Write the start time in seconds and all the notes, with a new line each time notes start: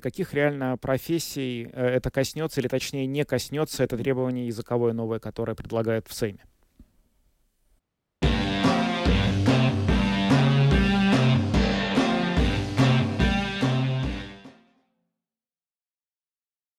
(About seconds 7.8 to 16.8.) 8.23 G2, kick, open hi-hat
8.63 F3, snare, clap, open hi-hat
9.05 G2, kick, open hi-hat
9.27 G2
9.47 C3, snare, clap, open hi-hat
9.68 G2
9.88 G2, kick, open hi-hat
10.30 C#3, snare, clap, open hi-hat
10.71 G3, kick, open hi-hat
11.12 C3, snare, clap, open hi-hat
11.34 G2
11.54 G2, kick, crash
11.95 F3, snare, clap, open hi-hat
12.37 G2, kick, open hi-hat
12.58 G2
12.78 C3, snare, clap, open hi-hat
12.99 G2
13.19 G3, kick, open hi-hat
13.62 C3, snare, clap, open hi-hat
14.03 G2, kick, open hi-hat
14.44 F3, snare, clap, open hi-hat
14.66 snare
14.76 snare